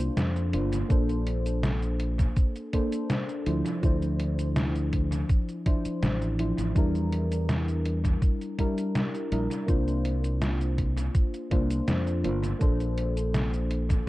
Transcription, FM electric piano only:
Already playing: A#3 D4 F4 C5
0.53 A#3 D4 F4 C5
0.89 A#3 D4 A4 C5
2.73 A#3 D4 A4 C5
3.46 F3 D4 E4 C5
3.82 F3 D4 E4 C5
5.66 F3 D4 E4 C5
6.39 F3 D4 E4 C5
6.75 G3 D4 E4 A#4
8.58 G3 D4 E4 A#4
9.31 G3 D4 E4 A#4
9.66 A#3 D4 F4 C5
11.51 A#3 D4 F4 C5
12.24 A#3 D4 F4 C5
12.59 A#3 D4 A4 C5

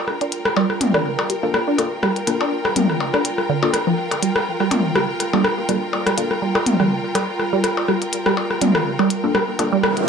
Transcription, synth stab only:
1.43 A#3 D4 F4 A4
1.79 A#3 D4 F4 A4
2.27 A#3 D4 F4 A4
3.63 A#3 D4 F4 A4
5.33 A#3 D4 F4 A4
5.69 A#3 D4 F4 A4
6.18 A#3 D4 F4 A4
9.24 A#3 D4 F4 A4
9.59 A#3 D4 F4 A4

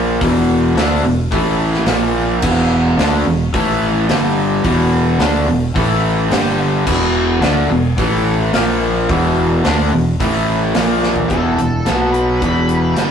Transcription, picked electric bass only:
Already playing: A#1
0.21 E1
0.75 D2
1.03 E1
1.32 A1
1.87 A#1
2.43 E1
2.97 D2
3.25 E1
3.54 A1
4.09 G1
4.64 E1
5.19 D2
5.48 E1
5.76 A1
6.31 G1
6.87 E1
7.41 D2
7.69 E1
7.98 A1
8.54 A#1
9.09 E1
9.65 D2
9.93 E1
10.20 A1
10.75 A#1
11.31 E1
11.59 E1
11.87 B1
12.42 E1
12.97 G1

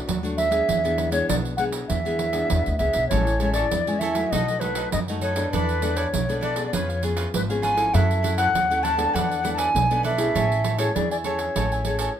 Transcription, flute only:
0.37 E5
1.12 C#5
1.29 D5
1.57 F#5
1.88 E5
2.78 E5
3.08 C#5
3.53 D5
3.99 E5
4.31 D#5
4.60 B4
4.92 D#5
5.22 C#5
5.53 B4
5.97 C#5
6.42 D5
6.67 D5
6.73 C#5
7.35 B4
7.62 G#5
7.94 E5
8.37 F#5
8.83 A5
9.14 F#5
9.53 A5
9.58 G#5
10.05 E5
10.79 C#5
10.95 D5
11.11 D5
11.25 C#5

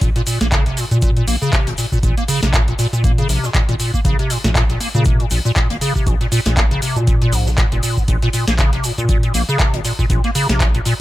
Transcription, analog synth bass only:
0.01 A#1
0.41 A#1
0.91 A#2
1.27 A#1
1.67 G#1
2.03 A#1
2.43 A#1
2.93 A#2
3.29 A#1
3.69 G#1
4.05 A#1
4.44 A#1
4.95 A#2
5.31 A#1
5.70 G#1
6.06 A#1
6.46 A#1
6.96 A#2
7.32 A#1
7.72 F1
8.08 A#1
8.48 A#1
8.98 A#2
9.34 A#1
9.74 G#1
10.10 A#1
10.49 A#1

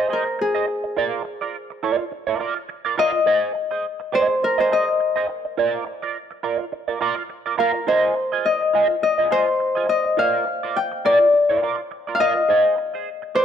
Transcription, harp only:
Already playing: C5 D#5
0.13 A#4
0.41 G#4
2.99 D#5
4.15 C5
4.44 A#4
4.60 C5
4.73 D#5
7.60 A#4
7.88 C5
8.46 D#5
9.03 D#5
9.32 C5
9.89 D#5
10.19 F5
10.76 G5
11.06 D5
12.15 F5
12.20 D#5
13.35 C5

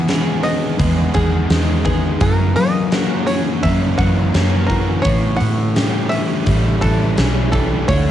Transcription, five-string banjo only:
Already playing: E5
0.43 D#5
1.14 G#4
1.85 G#4
2.21 A#4
2.56 D#5
3.27 C#5
3.63 E5
3.98 F#5
4.67 A#4
5.02 C#5
5.36 F#5
6.09 E5
6.81 A4
7.52 A4
7.88 C#5

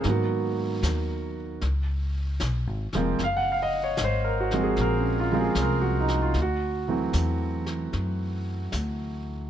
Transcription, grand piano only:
0.05 D#3 F#3 A#3 B3
0.10 F#4
2.95 F3 G#3 A#3 C4
3.24 F5
3.37 F#5
3.52 F5
3.63 D#5
3.84 C#5
4.04 C5
4.24 A#4
4.40 F#4
4.53 F3 G#3 A#3 C4
4.64 G#4
4.81 A#4
5.00 C#4
5.20 F4
5.32 F3 G#3 A#3 C4
5.41 G#4
5.62 A#4
5.81 F#4
6.01 D#4
6.22 F4
6.42 F#4
6.88 E3 F#3 A3 C4

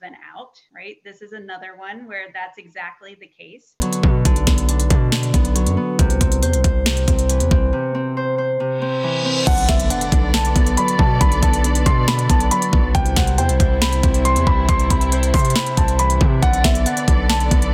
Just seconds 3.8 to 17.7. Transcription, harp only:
Already playing: D3 B3 D4
3.82 F#3
4.04 B3
4.25 D3
4.47 B3
4.69 D4
4.90 D4
5.12 D3
5.34 B3
5.55 F#3
5.77 B3
5.99 C3
6.21 C4
6.43 C5
6.64 C5
6.86 C3
7.08 C4
7.30 E3
7.52 C4
7.73 C3
7.95 C4
8.17 C5
8.38 C5
8.60 C3
8.82 C4
9.03 E3
9.25 C4
9.47 D3
9.69 B3
9.90 D4
10.12 D4
10.34 D3
10.55 B3
10.77 F#3
10.99 B3
11.21 D3
11.43 B3
11.65 D4
11.86 D4
12.08 D3
12.30 B3
12.51 F#3
12.73 B3
12.95 C3
13.17 C4
13.38 C5
13.60 C5
13.82 C3
14.03 C4
14.25 E3
14.47 C4
14.68 C3
14.90 C4
15.12 C5
15.34 C5
15.56 C3
15.77 C4
15.99 E3
16.21 C4
16.42 D3
16.65 B3
16.86 D4
17.08 D4
17.30 D3
17.51 B3

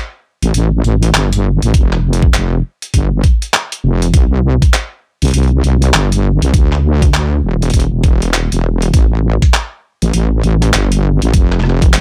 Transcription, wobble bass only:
0.42 A1
0.54 A1
0.84 A1
1.14 G1
1.63 A1
1.74 F1
2.94 G1
3.84 F1
4.14 C2
5.22 C2
5.34 C2
5.64 C2
5.94 G1
6.42 C2
6.54 D2
7.44 E1
7.74 E1
7.92 E1
8.52 E1
8.94 A1
10.02 A1
10.14 A1
10.44 A1
10.74 G1
11.22 A1
11.34 F1

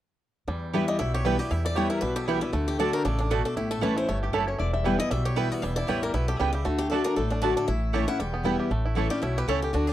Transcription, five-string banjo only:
0.48 G3
0.74 G4
0.88 G3
1.00 E4
1.14 G4
1.25 G3
1.40 G4
1.51 E4
1.65 G3
1.75 G4
1.90 E4
2.02 G3
2.16 G4
2.28 E4
2.42 G3
2.53 A3
2.80 D4
2.94 A3
3.05 D4
3.20 D4
3.31 A3
3.46 D4
3.57 E4
3.71 A3
3.83 E3
3.97 E4
4.09 A3
4.23 G4
4.34 E4
4.47 C#4
4.59 E4
4.73 G3
4.84 E3
4.99 E4
5.11 G3
5.25 G4
5.37 E4
5.52 B3
5.63 G3
5.77 E4
5.89 G4
6.03 G3
6.14 E4
6.28 G4
6.39 G3
6.55 G4
6.65 A3
6.91 D4
7.06 D4
7.17 A3
7.32 D4
7.42 D4
7.57 D4
7.68 E4
7.94 G4
8.08 E4
8.20 G3
8.34 B3
8.45 E4
8.60 G4
8.71 A3
8.85 E4
8.97 A3
9.11 G4
9.23 E4
9.38 G4
9.49 C#4
9.64 G4
9.75 D4
9.89 D4

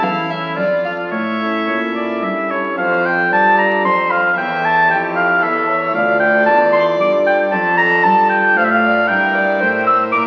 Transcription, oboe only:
Already playing: E4
0.57 F4
1.11 C#5
1.66 C#5
1.95 D5
2.23 E5
2.51 C#5
2.78 F5
3.06 G5
3.33 A5
3.58 A#5
3.85 C6
4.11 F5
4.38 G5
4.65 A5
4.91 G5
5.16 F5
5.43 E5
5.95 F5
6.20 G5
6.46 A5
6.73 C6
7.01 D6
7.26 G5
7.52 A5
7.77 A#5
8.03 A5
8.29 G5
8.57 F5
8.64 E5
8.71 F5
9.08 G5
9.87 E6
10.12 D6

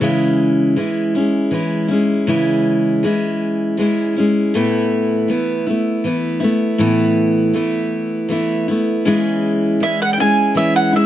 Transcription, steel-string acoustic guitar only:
0.01 C#3 E3 G#3 C#4 E4
0.76 E3 G#3 C#4 E4
1.15 G#3 C#4 E4
1.51 E3 G#3 C#4 E4
1.88 G#3 C#4 E4
2.27 C#3 E3 G#3 C#4 E4
3.03 E3 G#3 C#4 E4
3.77 E3 G#3 C#4 E4
4.16 G#3 C#4 E4
4.54 A2 E3 A3 B3 E4
5.28 E3 A3 B3 E4
5.67 A3 B3 E4
6.04 E3 A3 B3 E4
6.40 B3 E4
6.44 A3
6.78 A2 E3 A3 B3 E4
7.54 E3 A3 B3 E4
8.29 E3 A3 B3 E4
8.68 A3 B3 E4
9.05 C#3 E3 G#3 C#4 E4
9.80 E3 G#3 C#4 E4
10.18 G#3 C#4 E4
10.55 E3 G#3 C#4 E4
10.92 G#3 C#4 E4

